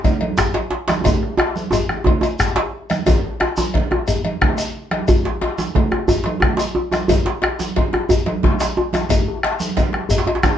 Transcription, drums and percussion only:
0.04 bombo low, cowbell, low conga, shekere
0.21 cowbell, djembe slap, high conga
0.38 bombo rim, djembe slap, high conga, djembe bass, shekere
0.54 bombo rim, cowbell, djembe slap, djembe tone
0.71 djembe slap
0.88 bombo rim, cowbell, djembe slap, high conga, shekere
0.90 djembe slap
1.04 bombo low, cowbell, djembe tone, high conga, low conga, djembe bass, shekere
1.23 bombo rim, djembe tone, high conga
1.37 bombo rim, cowbell, djembe slap, djembe tone
1.56 high conga, shekere
1.71 cowbell, djembe tone, high conga, djembe bass, shekere
1.89 bombo rim, djembe slap, djembe tone, high conga
2.04 bombo low, cowbell, djembe tone, low conga
2.21 bombo rim, cowbell, djembe tone, shekere
2.39 bombo rim, djembe slap, djembe bass, shekere
2.56 cowbell, djembe slap, djembe tone
2.73 djembe slap
2.90 bombo rim, cowbell, high conga, shekere
3.06 bombo low, cowbell, djembe tone, djembe bass, low conga, shekere
3.24 djembe tone
3.40 bombo rim, cowbell, djembe slap, djembe tone
3.57 bombo rim, djembe tone, high conga, shekere
3.74 bombo rim, bombo low, cowbell, high conga, low conga
3.91 bombo rim, djembe slap, djembe tone
4.08 bombo rim, cowbell, high conga, djembe bass, shekere
4.25 cowbell, high conga
4.41 bombo rim, bombo low, djembe slap, low conga
4.57 bombo rim, cowbell, djembe tone, shekere
4.74 djembe slap
4.91 bombo rim, cowbell, djembe slap, high conga
5.08 bombo low, cowbell, low conga, djembe bass, shekere
5.25 djembe slap, djembe tone
5.41 cowbell, djembe slap, djembe tone
5.58 bombo rim, djembe slap, high conga, shekere
5.75 bombo rim, bombo low, cowbell, high conga, djembe tone, low conga
5.91 bombo rim, djembe slap, djembe tone
6.08 bombo rim, cowbell, high conga, djembe bass, shekere
6.24 cowbell, djembe slap, high conga
6.40 bombo rim, bombo low, djembe slap, djembe tone, low conga
6.57 bombo rim, cowbell, djembe slap, djembe tone, shekere
6.75 djembe slap, djembe tone
6.92 bombo rim, cowbell, djembe slap, djembe tone, high conga, shekere
7.08 bombo low, cowbell, djembe bass, low conga, shekere
7.25 djembe slap, djembe tone
7.42 bombo rim, cowbell, djembe slap, djembe tone
7.59 bombo rim, djembe slap, high conga, shekere
7.76 bombo rim, bombo low, cowbell, high conga, djembe tone, low conga
7.93 bombo rim, djembe slap, djembe tone
8.09 bombo rim, cowbell, high conga, djembe bass, shekere
8.26 cowbell, djembe slap, high conga
8.43 bombo low, djembe slap, djembe tone, low conga
8.60 bombo rim, cowbell, djembe slap, djembe tone, shekere
8.77 djembe slap, djembe tone
8.93 bombo rim, cowbell, djembe slap, high conga, djembe tone, shekere
9.09 bombo rim, bombo low, cowbell, low conga, djembe bass, shekere
9.28 djembe tone
9.43 bombo rim, cowbell, djembe slap
9.60 high conga, shekere
9.77 bombo rim, bombo low, cowbell, djembe slap, low conga, shekere
9.93 bombo rim, djembe slap, djembe tone
10.09 cowbell, djembe bass, shekere
10.18 djembe slap
10.27 cowbell, djembe tone
10.35 djembe slap
10.43 bombo rim, bombo low, djembe slap, low conga, shekere

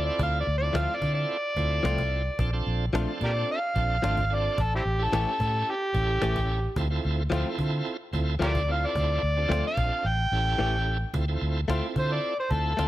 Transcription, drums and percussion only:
0.19 cajon bass
0.47 cajon slap
0.75 cajon slap
0.89 cajon slap
1.02 cajon bass
1.30 cajon slap
1.57 cajon bass
1.85 cajon slap
1.98 cajon bass
2.26 cajon slap
2.39 cajon bass
2.54 cajon slap
2.67 cajon slap
2.81 cajon slap
2.95 cajon slap
3.21 cajon bass
3.49 cajon slap
3.76 cajon bass
4.04 cajon slap
4.17 cajon bass
4.31 cajon slap
4.58 cajon bass
4.72 cajon slap
4.85 cajon slap
5.13 cajon slap
5.27 cajon slap
5.40 cajon bass
5.68 cajon slap
5.95 cajon bass
6.09 cajon slap
6.22 cajon slap
6.36 cajon bass
6.49 cajon slap
6.63 cajon slap
6.76 cajon bass
7.04 cajon slap
7.18 cajon slap
7.32 cajon slap
7.59 cajon bass
7.87 cajon slap
8.13 cajon bass
8.42 cajon slap
8.55 cajon bass
8.69 cajon slap
8.96 cajon bass
9.10 cajon slap
9.24 cajon slap
9.52 cajon slap
9.77 cajon bass
10.05 cajon slap
10.33 cajon slap
10.47 cajon slap
10.74 cajon slap
11.01 cajon slap
11.14 cajon bass
11.42 cajon slap
11.70 cajon slap
11.96 cajon bass
12.24 cajon slap
12.38 cajon slap
12.51 cajon bass
12.65 cajon slap
12.79 cajon slap

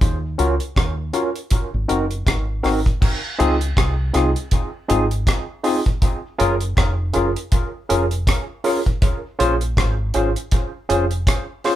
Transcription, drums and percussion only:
0.01 kick, closed hi-hat
0.39 closed hi-hat
0.60 closed hi-hat
0.76 kick, cross-stick, closed hi-hat
1.14 closed hi-hat
1.36 closed hi-hat
1.50 kick, closed hi-hat
1.89 closed hi-hat
2.11 closed hi-hat
2.27 kick, cross-stick, closed hi-hat
2.64 cross-stick, open hi-hat
2.86 kick, closed hi-hat
3.02 kick, crash
3.40 closed hi-hat
3.61 closed hi-hat
3.77 kick, cross-stick, closed hi-hat
4.14 cross-stick, closed hi-hat
4.36 closed hi-hat
4.51 kick, closed hi-hat
4.90 closed hi-hat
5.11 closed hi-hat
5.27 kick, cross-stick, closed hi-hat
5.64 open hi-hat
5.86 kick, closed hi-hat
6.02 kick, closed hi-hat
6.40 closed hi-hat
6.61 closed hi-hat
6.77 kick, cross-stick, closed hi-hat
7.14 closed hi-hat
7.36 closed hi-hat
7.52 kick, closed hi-hat
7.90 closed hi-hat
8.11 closed hi-hat
8.27 kick, cross-stick, closed hi-hat
8.64 open hi-hat
8.86 kick, closed hi-hat
9.02 kick, closed hi-hat
9.40 closed hi-hat
9.61 closed hi-hat
9.77 kick, cross-stick, closed hi-hat
10.14 closed hi-hat
10.36 closed hi-hat
10.52 kick, closed hi-hat
10.90 closed hi-hat
11.11 closed hi-hat
11.27 kick, cross-stick, closed hi-hat
11.64 cross-stick, open hi-hat

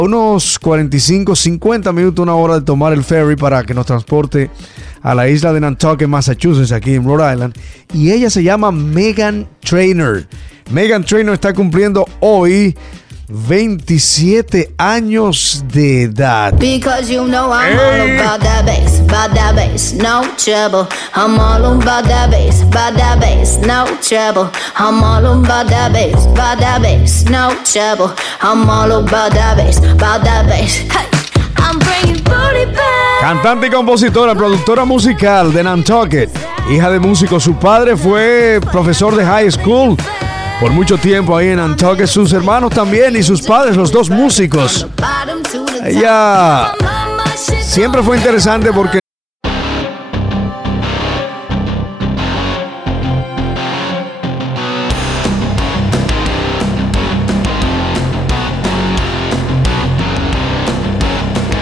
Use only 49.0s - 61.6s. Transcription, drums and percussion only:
54.90 kick, crash
55.24 snare, crash
55.58 kick, crash
55.92 snare, crash
56.09 kick
56.26 kick, crash
56.60 snare, crash
56.94 kick, crash
57.28 snare, crash
57.45 kick
57.62 kick, crash
57.95 snare, crash
58.29 kick, crash
58.64 snare, crash
58.97 kick, crash
59.31 snare, crash
59.65 kick, crash
59.99 high tom
60.17 floor tom
60.33 kick, crash
60.66 snare, crash
61.01 kick, crash
61.35 snare, crash
61.52 kick

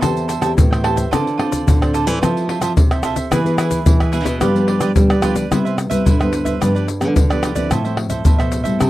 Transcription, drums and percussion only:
0.02 pandeiro, tamborim, shaker, surdo
0.17 pandeiro, shaker
0.29 pandeiro, shaker
0.42 pandeiro, tamborim, shaker
0.58 pandeiro, shaker, surdo
0.73 pandeiro, tamborim, shaker
0.84 pandeiro, tamborim
0.97 pandeiro, shaker, surdo
1.13 pandeiro, tamborim, shaker, surdo
1.27 pandeiro, shaker
1.39 pandeiro, tamborim
1.52 pandeiro, shaker, surdo
1.68 pandeiro, shaker, surdo
1.82 pandeiro, tamborim, shaker, surdo
1.94 pandeiro, shaker
2.08 pandeiro, shaker, surdo
2.23 pandeiro, tamborim, shaker, surdo
2.37 pandeiro, shaker
2.49 pandeiro
2.62 pandeiro, tamborim, shaker
2.77 pandeiro, shaker, surdo
2.91 pandeiro, tamborim, shaker
3.03 pandeiro, tamborim, shaker, surdo
3.16 pandeiro, shaker, surdo
3.32 pandeiro, tamborim, shaker, surdo
3.46 pandeiro, shaker
3.58 pandeiro, tamborim, shaker
3.71 pandeiro, shaker, surdo
3.86 pandeiro, shaker, surdo
4.00 pandeiro, tamborim, shaker, surdo
4.13 pandeiro, shaker
4.26 pandeiro, shaker, surdo
4.41 pandeiro, tamborim, shaker, surdo
4.56 pandeiro, shaker
4.68 pandeiro
4.81 pandeiro, tamborim, shaker
4.96 pandeiro, shaker, surdo
5.10 pandeiro, tamborim, shaker
5.22 pandeiro, tamborim, shaker, surdo
5.36 pandeiro, shaker, surdo
5.52 pandeiro, tamborim, shaker, surdo
5.66 pandeiro, shaker
5.78 pandeiro, tamborim, shaker
5.91 pandeiro, shaker, surdo
6.06 pandeiro, shaker, surdo
6.21 pandeiro, tamborim, shaker, surdo
6.33 pandeiro, shaker
6.46 pandeiro, shaker, surdo
6.62 pandeiro, tamborim, shaker, surdo
6.76 pandeiro, shaker
6.88 pandeiro, shaker
7.01 pandeiro, tamborim, shaker
7.16 pandeiro, shaker, surdo
7.31 pandeiro, tamborim, shaker
7.43 pandeiro, tamborim, shaker, surdo
7.56 pandeiro, shaker, surdo
7.71 pandeiro, tamborim, shaker, surdo
7.85 pandeiro, shaker
7.97 pandeiro, tamborim
8.10 pandeiro, shaker, surdo
8.25 pandeiro, shaker, surdo
8.40 pandeiro, tamborim, shaker, surdo
8.52 pandeiro, shaker
8.65 pandeiro, shaker, surdo
8.81 pandeiro, tamborim, shaker, surdo

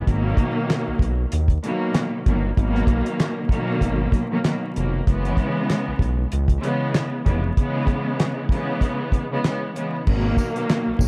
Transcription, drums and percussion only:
0.07 kick, closed hi-hat
0.37 kick, closed hi-hat
0.70 snare, clap, closed hi-hat
0.99 kick, closed hi-hat
1.32 closed hi-hat
1.48 kick, closed hi-hat
1.64 closed hi-hat
1.95 snare, clap, closed hi-hat
2.26 kick, closed hi-hat
2.57 kick, closed hi-hat
2.75 snare
2.87 kick, closed hi-hat
3.06 closed hi-hat
3.20 snare, clap, closed hi-hat
3.49 kick, closed hi-hat
3.81 kick, closed hi-hat
4.12 kick, closed hi-hat
4.45 snare, clap, closed hi-hat
4.76 closed hi-hat
5.07 kick, closed hi-hat
5.25 closed hi-hat
5.37 kick, closed hi-hat
5.70 snare, clap, closed hi-hat
5.99 kick, closed hi-hat
6.32 closed hi-hat
6.48 kick, closed hi-hat
6.63 closed hi-hat
6.95 snare, clap, closed hi-hat
7.26 kick, closed hi-hat
7.57 kick, closed hi-hat
7.87 kick, closed hi-hat
8.20 snare, clap, closed hi-hat
8.49 kick, closed hi-hat
8.81 kick, closed hi-hat
9.12 kick, closed hi-hat
9.45 snare, clap, closed hi-hat
9.76 closed hi-hat
10.07 kick, crash
10.37 kick, closed hi-hat, tambourine
10.56 closed hi-hat
10.70 snare, clap, closed hi-hat
10.99 kick, open hi-hat, tambourine

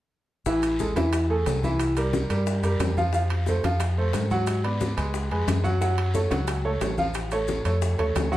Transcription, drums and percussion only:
0.46 high bongo, high conga, long guiro, maracas
0.63 high bongo, high conga, high timbale, maracas
0.79 high bongo, high conga, short guiro, maracas
0.96 high bongo, high conga, high timbale, short guiro, maracas
1.13 high bongo, high conga, high timbale, long guiro, maracas
1.30 high conga
1.46 high bongo, low bongo, high conga, high timbale, low timbale, short guiro, maracas
1.63 high bongo, high conga, short guiro, maracas
1.79 high bongo, high conga, high timbale, long guiro, maracas
1.97 high bongo, high conga, high timbale, maracas
2.13 high bongo, high conga, short guiro, maracas
2.30 high conga, high timbale, short guiro, maracas
2.47 high bongo, high conga, long guiro, maracas
2.63 high bongo, high conga, high timbale, maracas
2.80 high bongo, low bongo, high conga, high timbale, low timbale, short guiro, maracas
2.97 high bongo, high conga, short guiro, maracas
3.13 high bongo, high conga, long guiro, maracas
3.30 high bongo, high conga, high timbale
3.46 high bongo, high conga, short guiro, maracas
3.63 high bongo, high conga, high timbale, short guiro, maracas
3.80 high bongo, high conga, high timbale, long guiro, maracas
3.98 high conga
4.13 high bongo, low bongo, high conga, high timbale, short guiro, maracas
4.30 high bongo, high conga, short guiro, maracas
4.47 high bongo, high conga, high timbale, long guiro, maracas
4.64 high bongo, high conga, high timbale
4.81 high bongo, high conga, short guiro, maracas
4.97 high conga, high timbale, short guiro, maracas
5.14 high bongo, high conga, long guiro, maracas
5.31 high bongo, high conga, high timbale
5.47 high bongo, low bongo, high conga, high timbale, short guiro, maracas
5.64 high bongo, high conga, short guiro, maracas
5.81 high bongo, high conga, long guiro, maracas
5.98 high bongo, high conga, high timbale
6.14 high bongo, high conga, short guiro, maracas
6.31 high bongo, high conga, high timbale, short guiro, maracas
6.47 high bongo, high conga, high timbale, long guiro, maracas
6.64 high conga
6.81 high bongo, low bongo, high conga, high timbale, low timbale, short guiro, maracas
6.98 high bongo, high conga, short guiro, maracas
7.14 high bongo, high timbale, long guiro, maracas
7.31 high bongo, high conga, high timbale, maracas
7.48 high bongo, high conga, short guiro, maracas
7.65 high conga, high timbale, short guiro, maracas
7.82 high bongo, high conga, long guiro, maracas
7.99 high bongo, high conga, high timbale
8.15 high bongo, low bongo, high conga, high timbale, low timbale, short guiro, maracas
8.33 high bongo, short guiro, maracas

